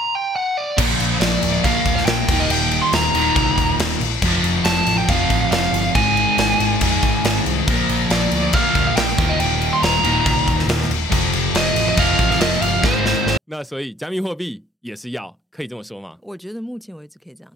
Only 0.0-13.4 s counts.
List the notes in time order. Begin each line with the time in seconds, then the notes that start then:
Already playing: A#5
0.15 G5
0.36 F#5
0.57 D5
0.77 A#1 A#2 F3 A#3, kick, crash
1.00 A#1, crash
1.20 A#1 D5, snare, crash
1.43 D1, crash
1.53 D5
1.63 A#1 A#2 F3 A#3 F5, kick, crash
1.86 D1, kick, crash
1.96 F5, snare
2.06 A#1 G5, snare, crash
2.28 D#1 D#2 A#2 D#3, kick, crash
2.40 D#5
2.50 D#1 G5, crash
2.71 crash
2.82 C6
2.93 D#1 A#5, snare, crash
3.14 D#1 D#2 A#2 D#3, crash
3.36 C2, kick, crash
3.58 D#1, kick, crash
3.79 D#1, snare, crash
4.01 A#1, crash
4.22 F1 F2 C3 F3, kick, crash
4.43 F1, crash
4.65 F1 A5, snare, crash
4.86 A1, crash
4.98 G5
5.08 F1 F2 C3 F3 F5, kick, crash
5.30 A1, kick, crash
5.51 F1 F5, snare, crash
5.73 G1, crash
5.95 G#1 G#2 D#3 G#3 G#5, kick, crash
6.17 crash
6.38 G#1, snare, crash
6.60 G#1, crash
6.81 F2 G#2 D#3 G#3, kick, crash
7.02 G#1, kick, crash
7.24 G#1, snare, crash
7.46 C2, crash
7.67 A#1 A#2 F3 A#3, kick, crash
7.89 A#1, crash
8.10 A#1 D5, snare, crash
8.31 D2, crash
8.44 D5
8.53 A#1 A#2 F3 A#3 F5, kick, crash
8.75 D2, kick, crash
8.87 F5
8.97 A#1 G5, snare, crash
9.09 snare
9.17 D#1 D#2 A#2 D#3, kick, crash
9.29 D#5
9.40 D#1 G5, crash
9.61 crash
9.73 C6
9.83 D#1 A#5, snare, crash
10.03 D#1 D#2 A#2 D#3, crash
10.26 C2, kick, crash
10.48 D#1, kick, crash
10.59 snare
10.68 D#1, snare, crash
10.81 snare
10.89 D#1, crash
11.10 F1 F2 C3 F3, kick, crash
11.32 F1, crash
11.53 F1 D#5, snare, crash
11.74 A1, crash
11.89 D#5
11.96 F1 F2 C3 F3 F5, kick, crash
12.19 A1, kick, crash
12.31 F5, snare
12.40 F1 D#5, snare, crash
12.52 snare
12.62 G1 F5, crash
12.82 G#1 G#2 D#3 G#3 C5, kick, snare
13.06 snare
13.26 G#1, snare